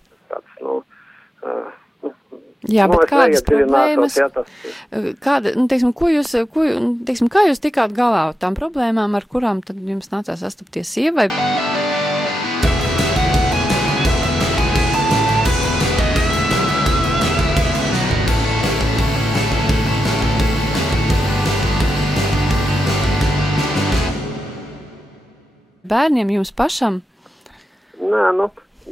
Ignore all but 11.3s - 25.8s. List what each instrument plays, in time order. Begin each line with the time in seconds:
Already playing: distorted electric guitar G2 D3 G3 B3 D4
11.39 lead electric guitar F#5
11.55 distorted electric guitar G2 D3 G3 B3 D4, lead electric guitar E5
11.74 distorted electric guitar G2 D3 G3 B3 D4, lead electric guitar D5
11.92 distorted electric guitar G2 D3 G3 B3 D4
12.26 distorted electric guitar G2 D3 G3 B3 D4
12.44 distorted electric guitar E3 G#3 B3 E4
12.61 picked electric bass E1, distorted electric guitar E3 G#3 B3 E4, lead electric guitar E5, kick, crash
12.80 picked electric bass E1, lead electric guitar E5, crash
12.97 picked electric bass E1, distorted electric guitar E3 G#3 B3 E4, snare, crash
13.16 picked electric bass E1, distorted electric guitar E3 G#3 B3 E4, lead electric guitar F#5, kick, crash
13.33 picked electric bass E1, distorted electric guitar E3 G#3 B3 E4, kick, crash
13.52 lead electric guitar G#5, crash
13.69 picked electric bass B1, distorted electric guitar E3 G#3 B3 E4, snare, crash
13.87 picked electric bass C#2, distorted electric guitar E3 G#3 B3 E4, crash
14.03 picked electric bass E1, distorted electric guitar E3 G#3 B3 E4, lead electric guitar E5, kick, crash
14.23 picked electric bass E1, lead electric guitar E5, crash
14.40 picked electric bass E1, distorted electric guitar E3 G#3 B3 E4, snare, crash
14.57 picked electric bass E1, distorted electric guitar E3 G#3 B3 E4, lead electric guitar G#5, kick, crash
14.75 picked electric bass E1, distorted electric guitar E3 G#3 B3 E4, kick, crash
14.92 picked electric bass C#2, lead electric guitar A5, crash
15.10 picked electric bass A1, distorted electric guitar A2 E3 A3 E4, snare, crash
15.26 picked electric bass A1, distorted electric guitar A2 E3 A3 E4, crash
15.44 picked electric bass E1, distorted electric guitar E3 G#3 B3 E4, lead electric guitar B4, kick, crash
15.63 picked electric bass E1, lead electric guitar B4, crash
15.78 distorted electric guitar E3 G#3 B3 E4, snare, crash
15.83 picked electric bass E1
15.97 picked electric bass E1, distorted electric guitar E3 G#3 B3 E4, lead electric guitar D#5, kick, crash
16.14 picked electric bass E1, distorted electric guitar E3 G#3 B3 E4, lead electric guitar E5, kick, crash
16.33 crash
16.50 picked electric bass B1, distorted electric guitar E3 G#3 B3 E4, snare, crash
16.68 picked electric bass C#2, distorted electric guitar E3 G#3 B3 E4, crash
16.86 picked electric bass E1, distorted electric guitar E3 G#3 B3 E4, kick, crash
17.03 picked electric bass E1, crash
17.21 picked electric bass E1, distorted electric guitar E3 G#3 B3 E4, snare, crash
17.39 picked electric bass E1, distorted electric guitar E3 G#3 B3 E4, kick, crash
17.55 picked electric bass E1, distorted electric guitar E3 G#3 B3 E4, kick, crash
17.75 picked electric bass C#2, crash
17.91 picked electric bass B1, distorted electric guitar B2 F#3 B3 F#4, snare
18.08 picked electric bass G#1, distorted electric guitar B2 F#3 B3 F#4, floor tom
18.26 picked electric bass A1, distorted electric guitar A2 E3 A3 C#4 E4 A4, kick, crash
18.44 distorted electric guitar A2 E3 A3 C#4 E4 A4
18.62 picked electric bass A1, distorted electric guitar A2 E3 A3 C#4 E4 A4, snare, open hi-hat
18.79 picked electric bass A1, distorted electric guitar A2 E3 A3 C#4 E4 A4, kick
18.97 picked electric bass A1, distorted electric guitar A2 E3 A3 C#4 E4 A4, kick, open hi-hat
19.15 distorted electric guitar A2 E3 A3 C#4 E4 A4
19.33 picked electric bass A1, distorted electric guitar A2 E3 A3 C#4 E4 A4, snare, open hi-hat
19.51 picked electric bass A1, distorted electric guitar A2 E3 A3 C#4 E4 A4, kick
19.69 picked electric bass A1, distorted electric guitar A2 E3 A3 C#4 E4 A4, kick, open hi-hat
19.86 picked electric bass A1, distorted electric guitar A2 E3 A3 C#4 E4 A4
20.04 picked electric bass A1, distorted electric guitar A2 E3 A3 C#4 E4 A4, snare, open hi-hat
20.22 picked electric bass A1, distorted electric guitar A2 E3 A3 C#4 E4 A4, kick
20.39 picked electric bass A1, distorted electric guitar A2 E3 A3 C#4 E4 A4, kick, open hi-hat
20.57 distorted electric guitar A2 E3 A3 C#4 E4 A4
20.74 picked electric bass E2, distorted electric guitar A2 E3 A3 C#4 E4 A4, snare, open hi-hat
20.93 picked electric bass A2, distorted electric guitar A2 E3 A3 C#4 E4 A4, kick
21.10 picked electric bass G1, distorted electric guitar G2 D3 G3 B3 D4 G4, kick, open hi-hat
21.26 distorted electric guitar G2 D3 G3 B3 D4 G4
21.44 picked electric bass G1, distorted electric guitar G2 D3 G3 B3 D4 G4, snare, open hi-hat
21.61 picked electric bass G1, distorted electric guitar G2 D3 G3 B3 D4 G4, kick
21.79 picked electric bass G1, distorted electric guitar G2 D3 G3 B3 D4 G4, kick, open hi-hat
21.95 distorted electric guitar G2 D3 G3 B3 D4 G4
22.12 picked electric bass G1, distorted electric guitar G2 D3 G3 B3 D4 G4, open hi-hat
22.17 snare
22.31 picked electric bass G1, distorted electric guitar G2 D3 G3 B3 D4 G4, kick
22.48 picked electric bass G1, distorted electric guitar G2 D3 G3 B3 D4 G4, kick, open hi-hat
22.67 picked electric bass G1, distorted electric guitar G2 D3 G3 B3 D4 G4
22.84 picked electric bass G1, distorted electric guitar G2 D3 G3 B3 D4 G4, snare, open hi-hat
23.02 picked electric bass G1, distorted electric guitar G2 D3 G3 B3 D4 G4, kick
23.20 picked electric bass G1, distorted electric guitar G2 D3 G3 B3 D4 G4, kick, snare
23.37 distorted electric guitar G2 D3 G3 B3 D4 G4
23.55 picked electric bass D2, distorted electric guitar G2 D3 G3 B3 D4 G4, snare
23.73 distorted electric guitar G2 D3 G3 B3 D4 G4, picked electric bass G2, snare
23.90 picked electric bass E1, distorted electric guitar E3 G#3 B3 E4 G#4, kick, snare, splash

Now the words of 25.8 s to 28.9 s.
bērniem, jums pašam? Nē, nu,